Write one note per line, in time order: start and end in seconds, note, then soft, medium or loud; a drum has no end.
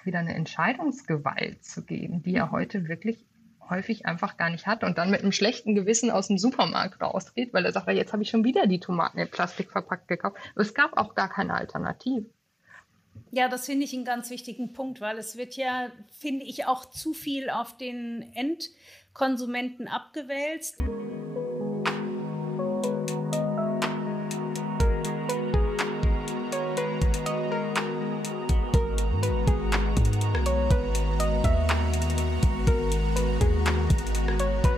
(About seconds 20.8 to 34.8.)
20.86 28.70 D#3 medium
20.86 21.10 G#3 medium
20.86 28.70 G#3 medium
20.86 28.70 B3 medium
20.86 28.70 F#4 medium
20.86 21.33 A#4 medium
20.86 28.70 A#5 medium
21.11 21.59 G#3 medium
21.36 22.57 B3 medium
21.36 21.59 B4 medium
21.60 22.08 G#3 medium
21.60 22.55 G#4 medium
21.86 clap loud
22.10 22.82 G#3 medium
22.59 23.31 B3 medium
22.59 22.82 C#5 medium
22.83 23.07 G#3 medium
22.83 23.30 B4 loud
22.83 closed hi-hat medium
23.08 23.57 G#3 medium
23.08 closed hi-hat medium
23.33 24.54 B3 medium
23.33 23.56 D#5 medium
23.33 closed hi-hat medium
23.58 24.05 G#3 medium
23.58 24.27 E5 medium
23.82 clap loud
23.82 closed hi-hat medium
24.06 24.79 G#3 medium
24.31 closed hi-hat medium
24.56 25.29 B3 medium
24.56 closed hi-hat medium
24.80 25.03 G#3 medium
24.80 28.70 G#3 medium
24.80 28.70 B3 medium
24.80 28.70 F#4 medium
24.80 25.26 A#4 loud
24.80 26.75 A#4 medium
24.80 kick loud
24.80 closed hi-hat medium
25.04 25.53 G#3 medium
25.04 closed hi-hat medium
25.29 26.51 B3 medium
25.29 25.52 B4 medium
25.29 closed hi-hat medium
25.54 26.01 G#3 medium
25.54 26.48 G#4 medium
25.54 kick medium
25.79 clap loud
25.79 closed hi-hat medium
26.03 26.76 G#3 medium
26.03 kick medium
26.28 closed hi-hat medium
26.52 27.25 B3 medium
26.52 26.76 C#5 medium
26.52 closed hi-hat medium
26.77 27.01 G#3 medium
26.77 28.72 G#4 medium
26.77 27.23 B4 loud
26.77 closed hi-hat medium
27.02 27.49 G#3 medium
27.02 kick medium
27.02 closed hi-hat medium
27.14 closed hi-hat medium
27.26 28.48 B3 medium
27.26 27.49 D#5 medium
27.26 closed hi-hat medium
27.51 27.99 G#3 medium
27.51 28.21 A#4 loud
27.76 clap loud
27.76 closed hi-hat medium
28.01 28.74 G#3 medium
28.25 closed hi-hat medium
28.49 28.74 B3 medium
28.49 kick medium
28.49 closed hi-hat medium
28.74 29.12 G#1 loud
28.74 34.78 D#3 medium
28.74 34.78 G#3 medium
28.74 34.78 B3 medium
28.74 34.78 F#4 medium
28.74 29.20 A#4 loud
28.74 34.78 F#5 medium
28.74 34.78 A#5 medium
28.74 kick loud
28.74 closed hi-hat medium
28.98 closed hi-hat loud
29.11 29.31 G#2 loud
29.23 29.46 B4 medium
29.23 closed hi-hat medium
29.29 29.47 G#1 loud
29.47 29.95 G#1 loud
29.47 30.42 G#4 medium
29.47 kick loud
29.47 closed hi-hat medium
29.72 clap loud
29.72 closed hi-hat medium
29.97 30.35 G#2 loud
29.97 kick loud
29.97 closed hi-hat medium
30.05 closed hi-hat medium
30.13 closed hi-hat soft
30.21 closed hi-hat medium
30.34 30.69 B1 loud
30.34 cross-stick loud
30.46 30.69 C#5 medium
30.46 closed hi-hat medium
30.71 31.41 G#1 loud
30.71 31.17 B4 loud
30.71 kick loud
30.71 closed hi-hat medium
30.95 closed hi-hat loud
31.20 31.43 D#5 medium
31.20 closed hi-hat medium
31.44 32.39 D#2 loud
31.44 32.14 E5 medium
31.44 kick loud
31.44 closed hi-hat medium
31.69 clap loud
31.69 closed hi-hat medium
31.94 closed hi-hat medium
32.02 closed hi-hat medium
32.10 closed hi-hat soft
32.18 closed hi-hat medium
32.43 32.66 G#1 loud
32.43 kick loud
32.43 closed hi-hat medium
32.67 33.38 G#1 loud
32.67 33.13 A#4 loud
32.67 kick loud
32.67 closed hi-hat medium
32.92 closed hi-hat loud
33.16 33.39 B4 medium
33.16 closed hi-hat medium
33.41 33.88 D#2 loud
33.41 34.35 G#4 medium
33.41 kick loud
33.41 closed hi-hat medium
33.66 clap loud
33.66 closed hi-hat medium
33.90 34.61 G#1 loud
33.90 kick loud
33.90 closed hi-hat medium
33.98 closed hi-hat medium
34.07 closed hi-hat soft
34.15 closed hi-hat medium
34.28 cross-stick medium
34.39 34.63 C#5 medium
34.39 closed hi-hat medium
34.64 34.78 G#1 loud
34.64 34.78 B4 loud
34.64 kick loud
34.64 closed hi-hat medium